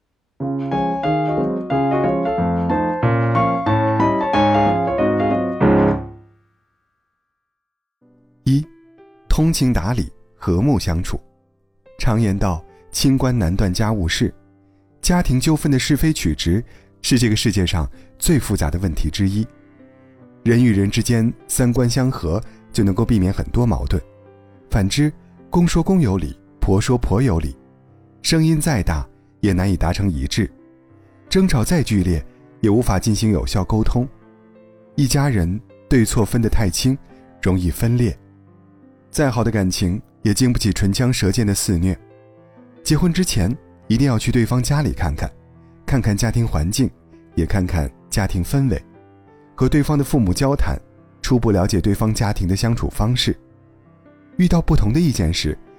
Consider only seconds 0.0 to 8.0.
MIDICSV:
0, 0, Header, 1, 2, 480
1, 0, Start_track
1, 0, Key_signature, -5, "major"
1, 0, Tempo, 326264
1, 593, Time_signature, 4, 2, 24, 8
1, 11786, End_track
2, 0, Start_track
2, 0, Title_t, "Grand piano"
2, 0, Program_c, 0, 0
2, 590, Note_on_c, 0, 49, 61
2, 619, Note_on_c, 0, 65, 42
2, 844, Control_c, 0, 64, 127
2, 877, Note_off_c, 0, 65, 0
2, 1001, Note_off_c, 0, 49, 0
2, 1051, Note_on_c, 0, 80, 81
2, 1064, Note_on_c, 0, 73, 62
2, 1065, Note_on_c, 0, 53, 45
2, 1069, Note_on_c, 0, 56, 40
2, 1072, Note_on_c, 0, 61, 43
2, 1093, Control_c, 0, 64, 0
2, 1333, Note_off_c, 0, 53, 0
2, 1335, Note_off_c, 0, 56, 0
2, 1338, Note_off_c, 0, 61, 0
2, 1517, Note_off_c, 0, 73, 0
2, 1521, Note_on_c, 0, 77, 88
2, 1534, Note_on_c, 0, 51, 59
2, 1545, Note_off_c, 0, 80, 0
2, 1545, Note_on_c, 0, 68, 60
2, 1802, Control_c, 0, 64, 127
2, 1834, Note_off_c, 0, 68, 0
2, 1844, Note_off_c, 0, 77, 0
2, 1880, Note_on_c, 0, 75, 52
2, 1893, Note_on_c, 0, 66, 43
2, 1953, Note_off_c, 0, 51, 0
2, 2018, Note_on_c, 0, 54, 44
2, 2021, Note_on_c, 0, 56, 41
2, 2035, Note_on_c, 0, 60, 49
2, 2058, Control_c, 0, 64, 0
2, 2288, Note_off_c, 0, 54, 0
2, 2291, Note_off_c, 0, 56, 0
2, 2300, Note_off_c, 0, 60, 0
2, 2490, Note_off_c, 0, 66, 0
2, 2502, Note_on_c, 0, 77, 85
2, 2514, Note_on_c, 0, 49, 72
2, 2524, Note_on_c, 0, 68, 64
2, 2528, Note_off_c, 0, 75, 0
2, 2539, Note_on_c, 0, 65, 46
2, 2777, Control_c, 0, 64, 127
2, 2798, Note_off_c, 0, 65, 0
2, 2805, Note_off_c, 0, 68, 0
2, 2813, Note_on_c, 0, 75, 73
2, 2815, Note_off_c, 0, 77, 0
2, 2836, Note_on_c, 0, 66, 65
2, 2925, Note_off_c, 0, 49, 0
2, 2994, Note_off_c, 0, 66, 0
2, 2994, Note_off_c, 0, 75, 0
2, 2996, Note_on_c, 0, 73, 76
2, 2997, Note_on_c, 0, 53, 46
2, 3012, Note_on_c, 0, 56, 41
2, 3012, Note_on_c, 0, 65, 55
2, 3013, Control_c, 0, 64, 0
2, 3017, Note_on_c, 0, 61, 50
2, 3262, Note_off_c, 0, 53, 0
2, 3272, Note_off_c, 0, 56, 0
2, 3277, Note_off_c, 0, 61, 0
2, 3289, Note_off_c, 0, 65, 0
2, 3303, Note_off_c, 0, 73, 0
2, 3315, Note_on_c, 0, 77, 74
2, 3335, Note_on_c, 0, 69, 62
2, 3502, Note_on_c, 0, 41, 68
2, 3531, Note_on_c, 0, 57, 38
2, 3739, Control_c, 0, 64, 127
2, 3781, Note_off_c, 0, 57, 0
2, 3901, Note_off_c, 0, 41, 0
2, 3931, Note_off_c, 0, 69, 0
2, 3965, Note_off_c, 0, 77, 0
2, 3966, Note_on_c, 0, 57, 46
2, 3966, Note_on_c, 0, 81, 77
2, 3971, Note_on_c, 0, 53, 43
2, 3972, Control_c, 0, 64, 0
2, 3982, Note_on_c, 0, 63, 52
2, 3984, Note_on_c, 0, 72, 64
2, 4228, Note_off_c, 0, 57, 0
2, 4232, Note_off_c, 0, 53, 0
2, 4240, Note_off_c, 0, 63, 0
2, 4419, Note_off_c, 0, 72, 0
2, 4442, Note_off_c, 0, 81, 0
2, 4452, Note_on_c, 0, 46, 94
2, 4482, Note_on_c, 0, 61, 50
2, 4684, Control_c, 0, 64, 127
2, 4734, Note_off_c, 0, 61, 0
2, 4854, Note_off_c, 0, 46, 0
2, 4928, Note_on_c, 0, 85, 94
2, 4934, Note_on_c, 0, 53, 51
2, 4937, Control_c, 0, 64, 0
2, 4944, Note_on_c, 0, 77, 75
2, 4946, Note_on_c, 0, 58, 47
2, 4946, Note_on_c, 0, 61, 63
2, 5193, Note_off_c, 0, 53, 0
2, 5202, Note_off_c, 0, 58, 0
2, 5202, Note_off_c, 0, 61, 0
2, 5378, Note_off_c, 0, 77, 0
2, 5386, Note_on_c, 0, 45, 82
2, 5390, Note_on_c, 0, 81, 90
2, 5403, Note_off_c, 0, 85, 0
2, 5404, Note_on_c, 0, 73, 68
2, 5421, Note_on_c, 0, 61, 49
2, 5645, Control_c, 0, 64, 127
2, 5678, Note_off_c, 0, 61, 0
2, 5798, Note_off_c, 0, 45, 0
2, 5847, Note_off_c, 0, 73, 0
2, 5873, Note_off_c, 0, 81, 0
2, 5877, Note_on_c, 0, 55, 52
2, 5881, Note_on_c, 0, 83, 95
2, 5890, Note_on_c, 0, 61, 48
2, 5893, Control_c, 0, 64, 0
2, 5896, Note_on_c, 0, 64, 57
2, 5906, Note_on_c, 0, 75, 74
2, 6140, Note_off_c, 0, 55, 0
2, 6150, Note_off_c, 0, 61, 0
2, 6154, Note_off_c, 0, 64, 0
2, 6175, Note_off_c, 0, 75, 0
2, 6183, Note_off_c, 0, 83, 0
2, 6189, Note_on_c, 0, 81, 81
2, 6216, Note_on_c, 0, 73, 69
2, 6360, Note_off_c, 0, 81, 0
2, 6363, Note_off_c, 0, 73, 0
2, 6375, Note_on_c, 0, 80, 114
2, 6379, Note_on_c, 0, 44, 88
2, 6390, Note_on_c, 0, 73, 91
2, 6597, Control_c, 0, 64, 127
2, 6657, Note_off_c, 0, 73, 0
2, 6670, Note_off_c, 0, 80, 0
2, 6684, Note_on_c, 0, 77, 93
2, 6702, Note_on_c, 0, 68, 64
2, 6777, Note_off_c, 0, 44, 0
2, 6858, Control_c, 0, 64, 0
2, 6860, Note_on_c, 0, 53, 47
2, 6871, Note_on_c, 0, 61, 47
2, 6877, Note_on_c, 0, 65, 58
2, 7117, Note_off_c, 0, 53, 0
2, 7125, Note_off_c, 0, 61, 0
2, 7128, Note_off_c, 0, 68, 0
2, 7129, Note_off_c, 0, 65, 0
2, 7151, Note_off_c, 0, 77, 0
2, 7170, Note_on_c, 0, 73, 76
2, 7187, Note_on_c, 0, 65, 62
2, 7328, Note_off_c, 0, 65, 0
2, 7328, Note_on_c, 0, 75, 84
2, 7330, Note_off_c, 0, 73, 0
2, 7337, Note_on_c, 0, 44, 63
2, 7353, Note_on_c, 0, 66, 68
2, 7364, Note_on_c, 0, 60, 41
2, 7574, Control_c, 0, 64, 127
2, 7613, Note_off_c, 0, 60, 0
2, 7617, Note_off_c, 0, 66, 0
2, 7625, Note_off_c, 0, 75, 0
2, 7645, Note_on_c, 0, 77, 85
2, 7658, Note_on_c, 0, 68, 55
2, 7734, Note_off_c, 0, 44, 0
2, 7793, Note_on_c, 0, 54, 45
2, 7800, Note_on_c, 0, 60, 41
2, 7802, Note_off_c, 0, 68, 0
2, 7804, Control_c, 0, 64, 0
2, 7806, Note_off_c, 0, 77, 0
2, 7807, Note_on_c, 0, 75, 74
2, 7808, Note_on_c, 0, 66, 53
2, 7809, Note_on_c, 0, 65, 46
2, 8057, Note_off_c, 0, 54, 0
2, 8062, Note_off_c, 0, 60, 0
2, 8068, Note_off_c, 0, 65, 0
2, 8246, Note_on_c, 0, 37, 94
2, 8247, Note_off_c, 0, 66, 0
2, 8259, Note_on_c, 0, 44, 80
2, 8266, Note_on_c, 0, 53, 77
2, 8270, Note_on_c, 0, 61, 81
2, 8272, Note_on_c, 0, 65, 78
2, 8276, Note_on_c, 0, 56, 82
2, 8277, Note_on_c, 0, 73, 56
2, 8279, Note_off_c, 0, 75, 0
2, 8450, Control_c, 0, 64, 127
2, 8573, Note_off_c, 0, 37, 0
2, 8580, Note_off_c, 0, 44, 0
2, 8584, Note_off_c, 0, 53, 0
2, 8586, Note_off_c, 0, 61, 0
2, 8587, Note_off_c, 0, 65, 0
2, 8589, Note_off_c, 0, 56, 0
2, 8590, Note_off_c, 0, 73, 0
2, 8637, Control_c, 0, 64, 0
2, 11786, End_track
0, 0, End_of_file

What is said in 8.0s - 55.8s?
一、通情达理、和睦相处。常言道：“清官难断家务事。”家庭纠纷的是非曲直是这个世界上最复杂的问题之一。人与人之间三观相合，就能够避免很多矛盾；反之，公说公有理，婆说婆有理，声音再大也难以达成一致，争吵再剧烈。也无法进行有效沟通，一家人对错分得太轻，容易分裂。再好的感情也经不起唇枪舌剑的肆虐。结婚之前一定要去对方家里看看，看看家庭环境，也看看家庭氛围，和对方的父母交谈，初步了解对方家庭的相处方式。遇到不同的意见时，